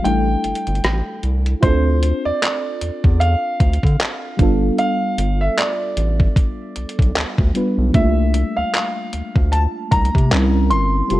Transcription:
0.02 0.36 A1 loud
0.02 1.58 G3 medium
0.02 1.59 A3 medium
0.02 1.60 D4 medium
0.02 1.19 G5 medium
0.02 closed hi-hat medium
0.07 1.60 E4 medium
0.07 1.61 A4 medium
0.44 0.54 G1 soft
0.44 closed hi-hat medium
0.55 closed hi-hat medium
0.67 0.81 G1 medium
0.67 closed hi-hat soft
0.75 closed hi-hat soft
0.84 1.02 A1 loud
0.84 cross-stick loud
0.84 closed hi-hat medium
1.23 1.55 C2 medium
1.23 closed hi-hat soft
1.46 closed hi-hat soft
1.61 2.12 D2 loud
1.61 4.35 C4 medium
1.61 4.35 D4 medium
1.61 4.34 F4 medium
1.61 2.21 C5 medium
1.61 kick loud
1.61 closed hi-hat medium
1.66 4.37 A4 medium
2.02 closed hi-hat medium
2.25 2.32 E2 medium
2.25 3.23 D5 loud
2.42 clap loud
2.42 closed hi-hat medium
2.81 2.91 E2 soft
2.81 closed hi-hat medium
3.04 3.35 E2 loud
3.04 kick medium
3.20 4.77 F5 loud
3.20 closed hi-hat medium
3.60 3.78 D2 loud
3.60 kick loud
3.60 closed hi-hat medium
3.73 closed hi-hat medium
3.83 3.96 D3 loud
3.83 kick medium
3.83 closed hi-hat soft
4.00 clap loud
4.00 closed hi-hat medium
4.37 4.71 G1 loud
4.37 7.50 G3 medium
4.37 7.51 B3 medium
4.37 7.51 D4 medium
4.37 kick loud
4.37 closed hi-hat medium
4.41 7.52 F4 medium
4.41 7.53 A4 medium
4.78 5.43 F5 loud
4.78 closed hi-hat medium
5.18 5.50 G1 loud
5.18 closed hi-hat medium
5.41 5.58 E5 medium
5.58 7.12 D5 medium
5.58 clap loud
5.58 closed hi-hat medium
5.97 6.29 A1 loud
5.97 closed hi-hat medium
6.20 kick medium
6.36 kick loud
6.36 closed hi-hat medium
6.76 6.86 B1 soft
6.76 closed hi-hat medium
6.89 closed hi-hat medium
6.99 7.12 B1 loud
6.99 kick medium
6.99 closed hi-hat soft
7.16 7.25 D2 soft
7.16 clap loud
7.16 closed hi-hat medium
7.38 7.52 D2 medium
7.38 kick loud
7.54 7.91 G3 medium
7.54 7.94 B3 medium
7.54 7.94 D4 medium
7.54 7.95 F4 medium
7.54 7.95 B4 medium
7.54 closed hi-hat medium
7.78 7.91 B1 medium
7.92 8.44 C2 loud
7.92 10.26 G3 medium
7.92 10.27 A#3 medium
7.92 10.27 D4 medium
7.92 8.59 E5 medium
7.92 kick loud
7.92 closed hi-hat medium
7.96 10.29 A3 medium
7.96 10.28 F4 medium
8.34 closed hi-hat medium
8.57 8.64 D2 medium
8.57 9.55 F5 medium
8.74 clap loud
8.74 closed hi-hat medium
9.13 9.23 D2 soft
9.13 closed hi-hat medium
9.36 9.67 D2 medium
9.36 kick medium
9.52 9.61 A5 loud
9.52 closed hi-hat medium
9.91 10.10 C2 loud
9.91 10.73 A#5 loud
9.91 kick medium
9.91 closed hi-hat medium
10.05 closed hi-hat medium
10.15 10.34 C3 loud
10.15 kick medium
10.15 closed hi-hat soft
10.30 10.73 C2 loud
10.30 11.07 G3 medium
10.30 11.08 C4 medium
10.30 11.10 C#4 medium
10.30 10.39 D#4 soft
10.30 11.11 A#4 medium
10.30 clap loud
10.30 closed hi-hat medium
10.39 11.14 E4 medium
10.70 11.02 G1 loud
10.70 11.20 C6 loud
10.70 closed hi-hat medium
11.08 11.20 F1 loud
11.08 11.20 G3 medium
11.08 11.20 C4 medium
11.08 11.20 G4 medium
11.08 closed hi-hat medium
11.12 11.20 F4 medium
11.12 11.20 A4 medium

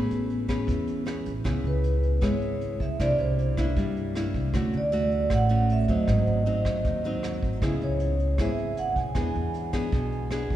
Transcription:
0.00 0.67 A3 medium
0.00 1.06 B3 medium
0.00 0.46 C#4 soft
0.00 0.46 G#4 medium
0.00 0.46 B4 medium
0.10 0.65 A1 medium
0.10 closed hi-hat soft
0.30 closed hi-hat soft
0.48 1.04 C#4 medium
0.48 1.04 G#4 medium
0.48 1.04 B4 medium
0.48 kick medium
0.48 cross-stick medium
0.48 closed hi-hat soft
0.67 1.22 E2 medium
0.67 1.43 E3 medium
0.67 kick medium
0.67 closed hi-hat medium
0.87 closed hi-hat soft
1.06 1.31 C#4 soft
1.06 1.32 G#4 medium
1.06 1.32 B4 medium
1.06 cross-stick medium
1.06 closed hi-hat soft
1.26 1.44 A1 medium
1.26 closed hi-hat soft
1.44 1.63 C#2 medium
1.44 2.20 C#3 medium
1.44 2.19 B3 medium
1.44 2.19 E4 medium
1.44 2.20 G#4 medium
1.44 kick medium
1.44 cross-stick medium
1.44 closed hi-hat soft
1.64 2.18 C#2 medium
1.64 2.20 B4 medium
1.64 closed hi-hat soft
1.84 closed hi-hat soft
2.03 closed hi-hat soft
2.21 2.77 G#1 medium
2.21 2.97 G#3 medium
2.21 2.96 B3 medium
2.21 2.96 E4 medium
2.21 2.97 G#4 medium
2.21 2.77 C#5 medium
2.21 kick medium
2.21 cross-stick medium
2.21 closed hi-hat soft
2.41 closed hi-hat soft
2.61 closed hi-hat soft
2.80 2.98 C#2 medium
2.80 3.01 E5 medium
2.80 kick medium
2.80 closed hi-hat soft
3.00 3.18 C2 medium
3.00 3.75 C3 medium
3.00 3.55 A#3 medium
3.00 3.55 D4 medium
3.00 3.55 E4 medium
3.00 3.18 D5 loud
3.00 kick medium
3.00 cross-stick soft
3.00 closed hi-hat soft
3.18 3.73 C2 medium
3.18 3.56 C5 medium
3.18 closed hi-hat soft
3.39 closed hi-hat soft
3.57 4.12 A#3 medium
3.57 4.13 D4 medium
3.57 4.13 E4 medium
3.57 kick medium
3.57 cross-stick medium
3.57 closed hi-hat soft
3.77 4.31 G2 medium
3.77 4.52 G3 medium
3.77 kick medium
3.77 closed hi-hat soft
3.96 closed hi-hat soft
4.15 4.51 A#3 soft
4.15 4.51 D4 soft
4.15 4.52 E4 medium
4.15 cross-stick medium
4.15 closed hi-hat soft
4.34 4.52 C2 medium
4.34 kick soft
4.34 closed hi-hat soft
4.53 4.72 D2 medium
4.53 5.29 D3 medium
4.53 4.79 A3 medium
4.53 4.79 C#4 medium
4.53 4.79 F#4 medium
4.53 kick medium
4.53 cross-stick medium
4.53 closed hi-hat soft
4.73 5.27 D2 medium
4.73 closed hi-hat soft
4.77 5.35 D5 medium
4.92 5.47 A3 medium
4.92 5.48 F#4 medium
4.92 closed hi-hat soft
5.11 closed hi-hat soft
5.30 5.85 A1 medium
5.30 6.06 A2 medium
5.30 5.68 F#5 loud
5.30 kick medium
5.30 cross-stick medium
5.30 closed hi-hat soft
5.49 5.85 A3 medium
5.49 5.86 C#4 medium
5.49 5.86 F#4 medium
5.49 closed hi-hat soft
5.69 5.91 E5 loud
5.69 closed hi-hat soft
5.88 6.07 D2 medium
5.88 6.44 F#3 medium
5.88 6.44 C4 medium
5.88 6.44 D#4 medium
5.88 7.02 D#5 medium
5.88 kick soft
5.88 closed hi-hat soft
6.08 6.26 G#1 loud
6.08 6.83 G#2 medium
6.08 kick medium
6.08 cross-stick medium
6.08 closed hi-hat soft
6.27 6.81 G#1 medium
6.27 closed hi-hat soft
6.46 7.01 F#3 medium
6.46 7.01 C4 medium
6.46 7.02 D#4 medium
6.46 closed hi-hat soft
6.65 kick medium
6.65 cross-stick medium
6.65 closed hi-hat soft
6.84 7.39 D#2 medium
6.84 7.60 D#3 medium
6.84 kick medium
6.84 closed hi-hat soft
7.04 7.59 F#3 medium
7.04 7.60 C4 medium
7.04 7.60 D#4 medium
7.04 closed hi-hat soft
7.23 cross-stick medium
7.23 closed hi-hat soft
7.43 7.61 G#1 medium
7.43 kick medium
7.43 closed hi-hat soft
7.62 7.80 C#2 medium
7.62 8.37 C#3 medium
7.62 8.14 B3 medium
7.62 8.14 E4 medium
7.62 8.14 G#4 medium
7.62 kick medium
7.62 cross-stick medium
7.62 closed hi-hat soft
7.81 8.36 C#2 medium
7.81 8.42 C#5 medium
7.81 closed hi-hat soft
8.00 closed hi-hat soft
8.19 closed hi-hat soft
8.38 8.92 G#1 medium
8.38 9.14 G#2 medium
8.38 9.13 B3 medium
8.38 9.13 E4 medium
8.38 9.14 G#4 medium
8.38 8.80 E5 medium
8.38 kick medium
8.38 cross-stick medium
8.38 closed hi-hat soft
8.58 closed hi-hat soft
8.77 8.98 F#5 loud
8.77 closed hi-hat soft
8.95 9.15 B1 medium
8.95 10.09 G#5 medium
8.95 kick soft
8.95 closed hi-hat soft
9.15 9.34 E2 medium
9.15 9.91 E3 medium
9.15 9.71 B3 medium
9.15 9.71 D4 medium
9.15 9.71 G#4 medium
9.15 kick medium
9.15 cross-stick medium
9.15 closed hi-hat soft
9.35 9.89 E2 medium
9.35 closed hi-hat soft
9.54 closed hi-hat soft
9.73 10.28 B3 medium
9.73 10.28 D4 medium
9.73 10.28 G#4 medium
9.73 kick medium
9.73 cross-stick medium
9.73 closed hi-hat soft
9.92 10.47 B1 medium
9.92 10.56 B2 medium
9.92 kick medium
9.92 closed hi-hat soft
10.12 closed hi-hat soft
10.31 10.56 B3 medium
10.31 10.56 D4 medium
10.31 10.56 G#4 medium
10.31 cross-stick medium
10.31 closed hi-hat soft
10.50 10.56 B1 medium
10.50 kick medium
10.50 closed hi-hat soft

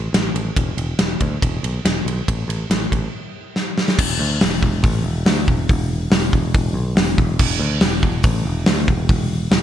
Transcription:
0.13 0.28 A1 medium
0.13 snare loud
0.13 ride medium
0.34 0.50 A1 medium
0.34 ride medium
0.56 0.72 E1 medium
0.56 kick loud
0.56 ride medium
0.77 0.93 E1 loud
0.77 ride medium
0.99 1.14 E1 medium
0.99 snare loud
0.99 ride medium
1.21 1.36 D2 medium
1.21 kick medium
1.21 ride medium
1.42 1.57 E1 loud
1.42 kick loud
1.42 ride medium
1.63 1.78 B1 medium
1.63 ride medium
1.85 2.00 E1 medium
1.85 snare loud
1.85 ride loud
2.05 2.21 B1 medium
2.05 ride medium
2.28 2.43 A1 medium
2.28 kick loud
2.28 ride loud
2.48 2.63 A1 medium
2.48 ride medium
2.70 2.85 A1 medium
2.70 snare loud
2.70 ride medium
2.92 3.07 A1 medium
2.92 kick medium
2.92 ride medium
3.56 snare medium
3.78 snare medium
3.88 snare medium
3.98 4.17 E1 medium
3.98 kick loud
3.98 crash loud
4.19 4.38 D2 loud
4.41 4.60 E1 loud
4.41 snare loud
4.41 open hi-hat medium
4.62 4.81 E1 medium
4.62 kick medium
4.83 5.02 A1 loud
4.83 kick loud
4.83 open hi-hat medium
5.04 5.23 E1 medium
5.26 5.45 D2 medium
5.26 snare loud
5.26 open hi-hat medium
5.48 5.66 E1 medium
5.48 kick medium
5.69 6.06 E1 medium
5.69 kick loud
5.69 open hi-hat medium
6.10 6.29 E1 medium
6.10 snare loud
6.10 open hi-hat medium
6.33 6.52 E1 medium
6.33 kick medium
6.54 6.73 E1 medium
6.54 kick loud
6.54 open hi-hat medium
6.74 6.93 B1 loud
6.96 7.15 E1 loud
6.96 snare loud
6.96 open hi-hat medium
7.18 7.36 E1 medium
7.18 kick medium
7.39 7.58 E1 medium
7.39 kick loud
7.39 crash loud
7.59 7.78 D2 loud
7.81 8.00 E1 loud
7.81 snare loud
7.81 open hi-hat medium
8.03 8.21 E1 loud
8.03 kick medium
8.23 8.42 A1 loud
8.23 kick loud
8.23 open hi-hat medium
8.45 8.64 E1 medium
8.66 8.85 D2 medium
8.66 snare loud
8.66 open hi-hat medium
8.88 9.07 E1 medium
8.88 kick medium
9.09 9.46 E1 loud
9.09 kick loud
9.09 open hi-hat medium
9.51 9.63 E1 medium
9.51 snare loud
9.51 open hi-hat medium

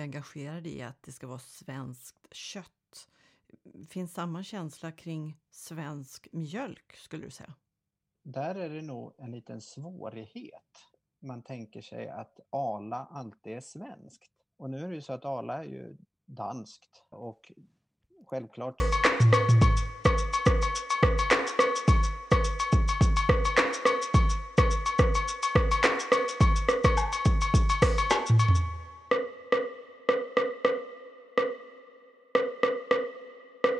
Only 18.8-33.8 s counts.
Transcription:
18.92 high agogo medium
18.92 shaker soft
19.04 cross-stick medium
19.04 clap medium
19.04 shaker medium
19.20 mid tom medium
19.20 shaker medium
19.33 cross-stick loud
19.33 high agogo medium
19.33 shaker medium
19.49 mid tom loud
19.49 shaker medium
19.61 kick loud
19.61 high agogo medium
19.61 shaker medium
19.77 shaker medium
20.05 kick medium
20.05 cross-stick loud
20.05 high agogo medium
20.05 shaker soft
20.18 shaker medium
20.33 high agogo medium
20.33 shaker medium
20.46 kick medium
20.46 cross-stick loud
20.46 shaker medium
20.62 high agogo medium
20.62 shaker soft
20.75 shaker medium
20.90 high agogo medium
20.90 shaker medium
21.03 kick medium
21.03 cross-stick loud
21.18 high agogo medium
21.18 shaker soft
21.31 cross-stick medium
21.31 clap medium
21.31 shaker medium
21.47 shaker medium
21.59 cross-stick loud
21.59 high agogo medium
21.59 shaker medium
21.76 shaker medium
21.88 kick loud
21.88 high agogo medium
21.88 shaker medium
22.03 shaker medium
22.31 kick loud
22.31 cross-stick medium
22.31 high agogo medium
22.31 shaker medium
22.44 shaker medium
22.60 high agogo medium
22.60 shaker medium
22.72 kick medium
22.72 shaker medium
22.88 high agogo medium
22.88 shaker medium
23.01 kick loud
23.01 shaker medium
23.16 high agogo medium
23.16 shaker medium
23.29 kick medium
23.29 cross-stick loud
23.45 high agogo medium
23.45 shaker soft
23.57 cross-stick medium
23.57 clap medium
23.57 shaker medium
23.73 shaker medium
23.85 cross-stick medium
23.85 high agogo medium
23.85 shaker medium
24.02 shaker medium
24.14 kick loud
24.14 high agogo medium
24.14 shaker medium
24.30 shaker medium
24.58 kick loud
24.58 cross-stick medium
24.58 high agogo medium
24.58 shaker soft
24.71 shaker medium
24.86 high agogo medium
24.86 shaker medium
24.99 kick medium
24.99 cross-stick medium
24.99 shaker soft
25.15 high agogo medium
25.15 shaker medium
25.28 shaker medium
25.43 high agogo medium
25.43 shaker medium
25.55 kick medium
25.55 cross-stick loud
25.71 high agogo medium
25.71 shaker soft
25.84 cross-stick medium
25.84 clap medium
25.84 shaker medium
26.00 shaker medium
26.12 cross-stick loud
26.12 high agogo medium
26.12 shaker medium
26.28 shaker medium
26.41 kick loud
26.41 high agogo medium
26.41 shaker medium
26.56 shaker medium
26.69 cross-stick medium
26.69 shaker soft
26.84 kick medium
26.84 cross-stick medium
26.84 high agogo medium
26.84 shaker soft
26.97 low woodblock medium
26.97 shaker medium
27.12 high agogo medium
27.12 shaker medium
27.25 kick medium
27.25 shaker medium
27.41 high agogo medium
27.41 shaker medium
27.54 kick medium
27.54 shaker medium
27.69 high agogo medium
27.69 shaker medium
27.82 kick medium
27.82 cross-stick loud
27.82 open hi-hat medium
27.82 shaker medium
27.98 high agogo medium
27.98 shaker soft
28.10 snare medium
28.10 low woodblock medium
28.10 shaker medium
28.26 mid tom medium
28.26 shaker medium
28.39 high agogo medium
28.39 shaker medium
28.48 floor tom loud
28.55 shaker medium
29.11 cross-stick medium
29.52 cross-stick medium
30.09 cross-stick medium
30.37 cross-stick medium
30.65 cross-stick medium
31.38 cross-stick medium
32.35 cross-stick medium
32.63 cross-stick medium
32.91 cross-stick medium
33.64 cross-stick medium

